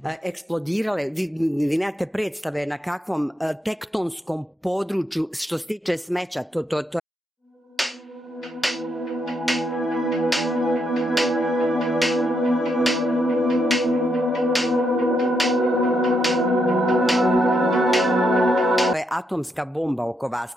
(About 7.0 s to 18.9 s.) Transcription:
7.36 synth texture B3 B4, ambient pad E4
7.79 ambient pad G#5, closed hi-hat
7.84 ambient pad B4
7.97 ambient pad D5
8.64 closed hi-hat
9.48 closed hi-hat
10.32 closed hi-hat
11.17 closed hi-hat
12.02 closed hi-hat
12.86 closed hi-hat
13.71 closed hi-hat
14.13 ambient pad F#4
14.43 ambient pad C#5
14.55 closed hi-hat
14.65 ambient pad E5
15.40 closed hi-hat
15.80 ambient pad A5
16.24 closed hi-hat
17.09 closed hi-hat
17.93 closed hi-hat
18.78 closed hi-hat

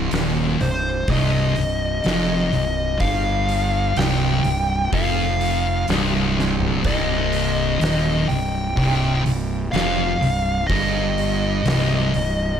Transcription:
Already playing: distorted electric guitar C2
0.11 fingered electric bass D#1, distorted electric guitar D#2, snare, open hi-hat
0.60 fingered electric bass C1, distorted electric guitar C2, lead electric guitar C5, open hi-hat
1.08 fingered electric bass C1, distorted electric guitar C2, lead electric guitar D#5, kick, open hi-hat
1.56 fingered electric bass C1, distorted electric guitar C2, open hi-hat
2.04 fingered electric bass F1, distorted electric guitar F2, snare, open hi-hat
2.53 fingered electric bass C1, distorted electric guitar C2, open hi-hat
3.00 fingered electric bass G1, distorted electric guitar G2, lead electric guitar F5, kick, open hi-hat
3.49 open hi-hat
3.97 fingered electric bass C1, distorted electric guitar C2, lead electric guitar G5, snare, open hi-hat
4.44 fingered electric bass C1, distorted electric guitar C2, open hi-hat
4.92 fingered electric bass F1, distorted electric guitar F2, lead electric guitar F5, kick, open hi-hat
5.41 open hi-hat
5.88 fingered electric bass C1, distorted electric guitar C2, snare, open hi-hat
6.39 snare
6.61 floor tom
6.84 fingered electric bass C1, distorted electric guitar C2, lead electric guitar D#5, kick, open hi-hat, crash
7.32 open hi-hat
7.81 fingered electric bass D#1, distorted electric guitar D#2, snare, open hi-hat
8.28 fingered electric bass C1, distorted electric guitar C2, lead electric guitar G5, open hi-hat
8.77 fingered electric bass C1, distorted electric guitar C2, kick, open hi-hat
9.26 fingered electric bass C1, distorted electric guitar C2, open hi-hat
9.72 fingered electric bass F1, distorted electric guitar F2, lead electric guitar F5, open hi-hat
9.76 snare
10.21 fingered electric bass C1, distorted electric guitar C2, open hi-hat
10.67 fingered electric bass G1, distorted electric guitar G2, lead electric guitar D#5, kick, open hi-hat
11.18 open hi-hat
11.66 fingered electric bass C1, distorted electric guitar C2, snare, open hi-hat
12.14 fingered electric bass C1, distorted electric guitar C2, open hi-hat

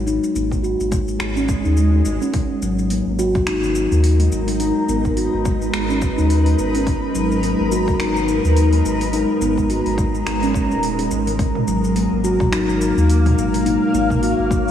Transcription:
Already playing: sub bass G#1
0.06 steel tongue drum D#4, shaker
0.24 shaker
0.35 sub bass G#1, steel tongue drum A#3, shaker
0.52 kick, shaker
0.63 steel tongue drum F#4, shaker
0.80 sub bass G#1, shaker
0.91 steel tongue drum G#3, kick, shaker
1.08 shaker
1.19 sub bass G#1, steel tongue drum G#4, finger snap, swell, shaker
1.36 steel tongue drum C#4, shaker
1.49 kick, shaker
1.64 sub bass D#2, steel tongue drum D#4, shaker
1.77 shaker
1.93 steel tongue drum D#4
2.05 sub bass G#1, shaker
2.22 steel tongue drum C#4, shaker
2.33 ambient pad G#3, steel tongue drum G#3, kick, open hi-hat, shaker
2.50 ambient pad A#4
2.62 sub bass G#1, steel tongue drum F#3, shaker
2.67 ambient pad D#4
2.79 shaker
2.90 steel tongue drum A#3, open hi-hat, shaker
3.06 sub bass G#1
3.19 steel tongue drum F#4, shaker
3.35 kick, shaker
3.47 sub bass G#1, steel tongue drum D#4, finger snap, open hi-hat, shaker
3.63 steel tongue drum D#3, shaker
3.75 shaker
3.91 sub bass D#2, steel tongue drum D#4, shaker
3.96 ambient pad B4
4.04 open hi-hat, shaker
4.19 steel tongue drum G#3, open hi-hat
4.32 sub bass G#1, shaker
4.48 steel tongue drum G#3, open hi-hat, shaker
4.60 steel tongue drum D#4, open hi-hat, shaker
4.88 sub bass G#1, steel tongue drum B3, shaker
5.05 kick, shaker
5.17 steel tongue drum F#4, open hi-hat, shaker
5.33 sub bass G#1
5.45 steel tongue drum G#3, kick, shaker
5.62 shaker
5.73 sub bass G#1, steel tongue drum G#4, finger snap, open hi-hat, shaker
5.89 steel tongue drum C#4, shaker
6.02 kick, shaker
6.18 sub bass D#2, steel tongue drum D#4, shaker
6.30 open hi-hat, shaker
6.46 steel tongue drum D#4, open hi-hat
6.58 sub bass G#1, shaker
6.74 steel tongue drum C#4, open hi-hat, shaker
6.86 steel tongue drum G#3, kick, open hi-hat, shaker
7.14 sub bass G#1, steel tongue drum F#3, shaker
7.32 shaker
7.43 steel tongue drum A#3, open hi-hat, shaker
7.59 sub bass G#1
7.72 steel tongue drum F#4, shaker
7.88 kick, shaker
7.99 sub bass G#1, steel tongue drum D#4, finger snap, open hi-hat, shaker
8.16 steel tongue drum D#3, shaker
8.28 shaker
8.44 sub bass D#2, steel tongue drum D#4, shaker
8.57 open hi-hat, shaker
8.72 steel tongue drum G#3, open hi-hat
8.85 sub bass G#1, shaker
9.01 steel tongue drum G#3, open hi-hat, shaker
9.13 steel tongue drum D#4, open hi-hat, shaker
9.41 sub bass G#1, steel tongue drum B3, shaker
9.58 kick, shaker
9.70 steel tongue drum F#4, open hi-hat, shaker
9.86 sub bass G#1, open hi-hat
9.98 steel tongue drum G#3, kick, shaker
10.15 shaker
10.26 sub bass G#1, steel tongue drum G#4, finger snap, open hi-hat, shaker
10.43 steel tongue drum C#4, open hi-hat, shaker
10.54 steel tongue drum C#4, kick, shaker
10.71 sub bass D#1, steel tongue drum G#3, shaker
10.83 open hi-hat, shaker
10.99 steel tongue drum G#4, open hi-hat
11.11 sub bass G#1, shaker
11.27 steel tongue drum D#3, open hi-hat, shaker
11.39 steel tongue drum G#3, ambient pad A#3, kick, open hi-hat, shaker
11.55 mid tom
11.67 sub bass G#1, steel tongue drum F#3, shaker
11.80 ambient pad F5
11.84 shaker
11.96 steel tongue drum A#3, open hi-hat, shaker
12.12 sub bass G#1
12.24 steel tongue drum F#4, shaker
12.40 kick, mid tom, shaker
12.52 sub bass G#1, steel tongue drum D#4, finger snap, open hi-hat, shaker
12.68 steel tongue drum D#3, shaker
12.81 shaker
12.96 sub bass D#2, steel tongue drum D#4, shaker
13.10 open hi-hat, shaker
13.21 steel tongue drum G#3, ambient pad C#5
13.26 mid tom, open hi-hat
13.37 sub bass G#1, shaker
13.53 steel tongue drum G#3, open hi-hat, shaker
13.66 steel tongue drum D#4, open hi-hat, shaker
13.93 sub bass G#1, steel tongue drum A#3, shaker
14.10 kick, mid tom, shaker
14.22 steel tongue drum F#4, open hi-hat, shaker
14.39 sub bass G#1
14.50 steel tongue drum G#3, kick, shaker

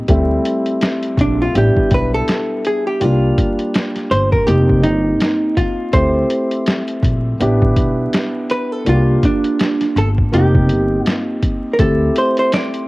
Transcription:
0.08 upright bass D2, grand piano G3 A3 C4 E4, kick, closed hi-hat
0.45 closed hi-hat
0.66 closed hi-hat
0.81 snare, closed hi-hat
1.03 closed hi-hat
1.17 upright bass A#1, hollow-body jazz guitar D4, kick, closed hi-hat
1.42 hollow-body jazz guitar F4
1.54 upright bass A1, grand piano G3 B3 D4 E4, hollow-body jazz guitar G4, closed hi-hat
1.77 muted upright bass stroke, kick
1.91 upright bass B1, hollow-body jazz guitar B4, kick, closed hi-hat
2.14 hollow-body jazz guitar A4
2.28 snare, closed hi-hat
2.65 hollow-body jazz guitar G#4, closed hi-hat
2.87 hollow-body jazz guitar G4
3.00 upright bass C2, grand piano G3 A#3 D4 F4, hollow-body jazz guitar F4, closed hi-hat
3.38 kick, closed hi-hat
3.59 closed hi-hat
3.74 snare, closed hi-hat
3.96 snare, closed hi-hat
4.11 upright bass G1, hollow-body jazz guitar C5, closed hi-hat
4.32 hollow-body jazz guitar A#4, kick
4.46 upright bass F1, grand piano A#3 C4 D#4 G4, hollow-body jazz guitar G4, closed hi-hat
4.69 kick
4.83 upright bass G1, hollow-body jazz guitar D#4, closed hi-hat
5.20 snare, closed hi-hat
5.57 hollow-body jazz guitar F4, kick, closed hi-hat
5.93 upright bass D2, grand piano A3 C4 E4 G4, hollow-body jazz guitar C5, kick, closed hi-hat
6.30 closed hi-hat
6.51 closed hi-hat
6.66 snare, closed hi-hat
6.88 closed hi-hat
7.03 upright bass A#1, kick, closed hi-hat
7.40 upright bass A1, grand piano B3 D4 E4 G4, closed hi-hat
7.62 kick
7.76 upright bass B1, kick, closed hi-hat
8.13 snare, closed hi-hat
8.50 hollow-body jazz guitar B4, closed hi-hat
8.72 hollow-body jazz guitar A4
8.85 upright bass C2, grand piano A#3 D4 F4 F#4, closed hi-hat
8.89 hollow-body jazz guitar F4
8.94 grand piano G4
9.23 hollow-body jazz guitar D4, kick, closed hi-hat
9.44 closed hi-hat
9.59 snare, closed hi-hat
9.81 snare, closed hi-hat
9.96 upright bass G1, hollow-body jazz guitar A4, closed hi-hat
10.18 kick
10.32 upright bass F1, grand piano A#3 C4 D#4 G4, hollow-body jazz guitar G4, closed hi-hat
10.55 kick
10.69 upright bass G1, closed hi-hat
11.06 hollow-body jazz guitar F4, snare, closed hi-hat
11.43 kick, closed hi-hat
11.73 hollow-body jazz guitar A#4
11.78 upright bass D2, grand piano A3 C4 E4 G4, hollow-body jazz guitar A4, kick, closed hi-hat
12.16 hollow-body jazz guitar C5, closed hi-hat
12.37 hollow-body jazz guitar C5, closed hi-hat
12.52 hollow-body jazz guitar D5, snare, closed hi-hat
12.74 closed hi-hat

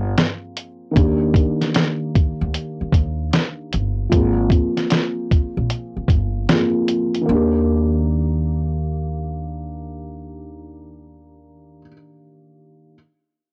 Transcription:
Already playing: upright bass G1, felt piano F3 A#3 C4 G#4
0.18 snare, closed hi-hat
0.57 closed hi-hat
0.91 felt piano D#3 A#3
0.96 upright bass D#2, felt piano D4 G4, kick, closed hi-hat
1.34 kick, closed hi-hat
1.61 snare, closed hi-hat
1.75 snare, closed hi-hat
2.16 kick, closed hi-hat
2.41 upright bass D2
2.54 closed hi-hat
2.81 muted upright bass stroke
2.92 upright bass D#2, kick, closed hi-hat
3.33 snare, closed hi-hat
3.73 upright bass G1, closed hi-hat
4.09 upright bass G#1, felt piano F3 A#3, kick, closed hi-hat
4.14 felt piano C4 G#4
4.50 kick, closed hi-hat
4.77 snare, closed hi-hat
4.90 snare, closed hi-hat
5.31 kick, closed hi-hat
5.57 upright bass A#1
5.70 closed hi-hat
5.97 muted upright bass stroke
6.08 upright bass G1, kick, closed hi-hat
6.49 felt piano F3 A#3 C4 G#4, snare, closed hi-hat
6.88 closed hi-hat
7.14 closed hi-hat
7.21 felt piano D#3
7.26 upright bass D#2, felt piano A#3
7.30 felt piano D4
7.35 felt piano G4

